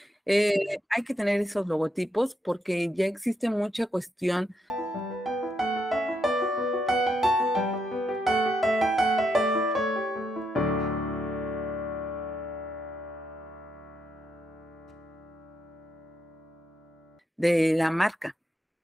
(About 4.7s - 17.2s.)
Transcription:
4.70 5.23 A5 medium
4.78 4.96 E4 soft
4.94 5.10 G3 medium
5.11 5.28 B4 soft
5.26 5.44 B3 medium
5.26 5.46 G5 medium
5.43 5.59 E4 medium
5.59 5.75 A3 medium
5.59 5.92 F#5 loud
5.76 5.93 A4 medium
5.91 6.09 C#4 medium
5.91 6.11 E5 loud
6.08 6.24 E4 medium
6.24 6.40 B3 medium
6.24 6.86 D5 loud
6.42 6.58 F#4 medium
6.58 6.75 B3 medium
6.73 6.91 F#4 medium
6.89 7.05 B3 medium
6.89 7.06 F#5 loud
7.07 7.24 B3 medium
7.07 7.23 G5 loud
7.23 7.41 F#4 medium
7.23 7.57 A5 loud
7.40 7.57 B3 medium
7.55 7.73 G3 medium
7.55 8.22 G5 loud
7.73 7.92 G4 medium
7.91 8.10 B3 medium
8.09 8.26 G4 medium
8.27 8.44 A3 medium
8.27 8.59 F#5 loud
8.46 8.64 G4 medium
8.63 8.82 A3 medium
8.63 8.81 E5 loud
8.81 9.00 E4 medium
8.81 8.99 G5 loud
8.98 9.17 A3 medium
8.98 9.17 F#5 loud
9.18 9.37 G4 medium
9.18 9.37 E5 loud
9.35 9.56 A3 medium
9.35 9.70 D5 loud
9.55 9.76 E4 medium
9.75 9.95 A3 medium
9.75 10.56 C#5 loud
9.96 10.17 G4 medium
10.16 10.37 A3 medium
10.36 10.56 E4 medium
10.55 14.84 D2 medium
10.55 14.84 A2 medium
10.55 14.84 F#3 medium
10.55 14.85 A3 medium
10.55 14.84 D4 medium
10.55 14.85 F#4 medium
10.55 14.84 D5 medium

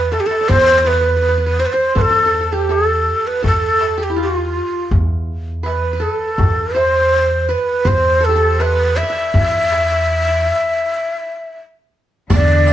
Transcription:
0.00 0.14 E2 medium
0.00 0.14 B4 medium
0.00 0.54 B4 medium
0.12 0.26 A4 medium
0.12 0.22 A4 medium
0.12 darbuka tek medium
0.20 0.28 G4 medium
0.26 1.43 A4 medium
0.26 0.50 A4 medium
0.31 darbuka ka medium
0.41 1.39 D5 medium
0.48 1.62 E2 medium
0.48 0.91 C5 medium
0.48 0.78 C5 loud
0.48 darbuka dum medium
0.78 0.89 C5 medium
0.85 0.92 B4 medium
0.85 1.61 B4 medium
0.85 darbuka tek medium
0.93 1.01 B4 medium
1.01 1.08 B4 medium
1.08 1.16 B4 soft
1.16 1.22 B4 medium
1.22 1.28 B4 soft
1.29 1.37 B4 medium
1.38 1.46 B4 medium
1.42 darbuka ka soft
1.46 1.65 B4 medium
1.59 1.73 C5 medium
1.59 1.67 C5 medium
1.59 darbuka ka soft
1.66 1.74 B4 medium
1.73 1.96 C5 medium
1.73 2.79 C5 medium
1.95 3.08 E2 medium
1.95 2.03 A4 medium
1.95 2.02 B4 medium
1.95 darbuka dum medium
2.01 2.54 A4 medium
2.01 2.10 A4 medium
2.11 2.18 A4 medium
2.18 2.25 A4 soft
2.26 2.34 A4 medium
2.34 2.40 A4 soft
2.41 2.69 A4 medium
2.52 3.78 G4 medium
2.52 2.73 G4 medium
2.69 3.42 A4 medium
2.69 3.29 A4 medium
2.69 darbuka tek medium
3.08 darbuka ka soft
3.26 3.45 B4 medium
3.26 darbuka ka soft
3.42 4.56 E2 medium
3.42 4.60 A4 medium
3.42 4.05 A4 medium
3.42 darbuka dum medium
3.81 darbuka tek medium
3.98 5.23 G4 medium
4.03 4.20 G4 medium
4.10 4.22 E4 soft
4.16 5.51 F4 medium
4.22 4.90 F4 medium
4.36 darbuka ka soft
4.55 darbuka ka soft
4.91 6.04 E2 medium
4.91 darbuka dum medium
5.63 5.93 B4 medium
5.63 6.03 B4 medium
5.63 darbuka tek medium
5.93 6.81 B4 soft
6.00 7.17 A4 medium
6.00 6.77 A4 medium
6.00 darbuka ka soft
6.21 darbuka ka soft
6.38 7.51 E2 medium
6.38 darbuka dum medium
6.75 7.55 C5 medium
6.75 7.52 C5 medium
6.75 darbuka tek medium
7.31 darbuka ka soft
7.49 7.91 B4 medium
7.49 7.89 B4 medium
7.85 8.98 E2 medium
7.85 8.52 C5 medium
7.85 8.26 C5 medium
7.85 darbuka dum medium
8.21 8.35 A4 medium
8.25 8.62 A4 medium
8.29 9.55 G4 medium
8.36 9.53 A4 medium
8.52 8.66 C5 soft
8.60 9.69 B4 medium
8.60 8.98 B4 medium
8.60 darbuka tek medium
8.97 9.09 E5 medium
8.97 11.56 E5 medium
8.97 darbuka ka soft
9.03 10.01 D5 medium
9.10 11.52 E5 medium
9.17 darbuka ka soft
9.34 10.47 E2 medium
9.34 darbuka dum medium
9.53 darbuka ka soft
9.72 darbuka tek medium
10.46 darbuka ka soft
12.30 12.72 E2 loud
12.30 12.72 D3 medium
12.30 12.72 D5 medium
12.30 riq medium
12.30 darbuka dum loud
12.34 12.72 D5 loud
12.49 riq soft
12.67 riq soft
12.67 darbuka tek medium

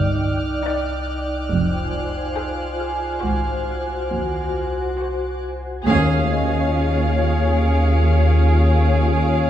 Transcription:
0.00 0.51 G1 medium
0.00 3.20 C2 medium
0.00 0.51 G2 medium
0.00 1.51 D#4 soft
0.00 1.51 D5 soft
0.00 1.51 G5 soft
0.00 5.39 D6 soft
0.00 4.52 F6 soft
0.00 5.38 F#6 soft
0.66 1.30 D#4 soft
0.66 1.30 D5 soft
1.50 2.19 F1 soft
1.50 2.20 F2 medium
1.50 3.25 F4 soft
1.50 5.86 C5 soft
1.50 5.85 G#5 soft
2.35 3.02 G#4 soft
2.35 3.02 C5 soft
2.80 5.43 G#4 soft
2.80 5.42 F6 soft
3.22 3.95 G#1 soft
3.22 5.82 C2 medium
3.22 3.95 G#2 soft
3.22 3.90 F#4 soft
3.22 3.89 C5 soft
3.27 5.87 F#4 soft
4.11 4.82 D#2 soft
4.99 5.65 F#4 soft
4.99 5.65 C5 soft
5.85 9.50 D#2 medium
5.85 9.50 C#4 soft
5.85 9.50 F4 medium
5.85 9.50 G#4 soft
5.85 9.50 C#5 soft
5.85 9.50 C#5 medium
5.85 9.50 F5 soft
5.85 9.50 G#5 medium
6.30 9.50 D#5 soft
6.72 9.50 D7 soft

